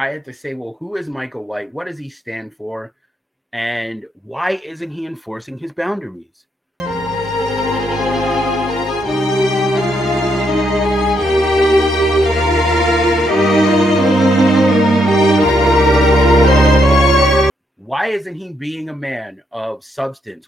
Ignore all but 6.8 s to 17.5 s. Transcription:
<<
  \new Staff \with { instrumentName = "Violin section" } { \time 3/4 \key aes \major \tempo 4 = 84 bes''4. aes''4 bes''16 aes''16 | g''4 f''4 ees''8 aes''8 | g''4. f''4. | ees''4 c''4 bes'8 g''8 |
bes''4. c'''8 des'''4 | }
  \new Staff \with { instrumentName = "Viola section" } { \time 3/4 \key aes \major bes'4. aes'4 bes'16 aes'16 | g'4 f'4 ees'8 aes'8 | g'4. f'4. | ees'4 c'4 bes8 g'8 |
bes'4. c''8 des''4 | }
  \new Staff \with { instrumentName = "Cello section" } { \time 3/4 \key aes \major r4 f'2 | ees'8 g'8 aes'2 | g'4 g'8 bes'4. | g'8 f'8 ees'2 |
f'8 g'8 f'8 ees'8 f'8 g'8 | }
  \new Staff \with { instrumentName = "Violin section" } { \time 3/4 \key aes \major << { aes'2. | ees'2.~ | ees'2. | ees'2.~ |
ees'2. | } \\ { c'2. | aes2. | bes2.~ | bes2. |
g2. | } >> }
  \new Staff \with { instrumentName = "Double bass section" } { \clef bass \time 3/4 \key aes \major aes,,2. | c,2. | ees,2. | g,2. |
des,2. | }
>>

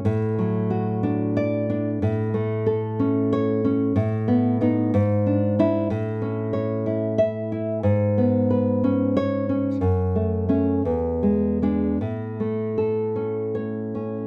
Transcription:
\new Staff \with { instrumentName = "Nylon-string guitar" } { \time 6/8 \key a \major \tempo 4. = 61 << { r2 d''4 | r2 cis''4 | r4 dis'8 r4 e'8 | r2 e''4 |
r2 cis''4 | r4 cis'8 r4 d'8 | r2 cis''4 | } \\ { a,8 fis8 fis'8 d'4 d'8 | a,8 a8 a'8 cis'4 cis'8 | a,8 b8 b8 gis,8 d'8 d'8 | a,8 cis'8 cis''8 e'4 e'8 |
gis,8 b8 b'8 cis'4 cis'8 | fis,8 a8 a8 e,8 gis8 gis8 | a,8 a8 a'8 cis'4 cis'8 | } >> }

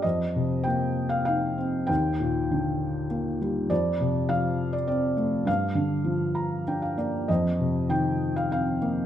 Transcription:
<<
  \new Staff \with { instrumentName = "Felt piano" } { \time 3/4 \key f \mixolydian \tempo 4 = 99 << { r2. | r2. | r2. | r4. bes''8 g''16 f''16 d''8 |
r2. | } \\ { ees''4 g''8. f''16 f''4 | g''2 r4 | d''4 f''8. d''16 d''4 | f''2 r4 |
ees''4 g''8. f''16 f''4 | } >> }
  \new Staff \with { instrumentName = "Felt piano" } { \clef bass \time 3/4 \key f \mixolydian f,8 c8 bes4 ees'8 c'8 | ees,8 bes,8 d4 bes8 g8 | f,8 c8 f4 c'8 a8 | g,8 d8 f4 d'8 bes8 |
f,8 c8 ees4 c'8 bes8 | }
>>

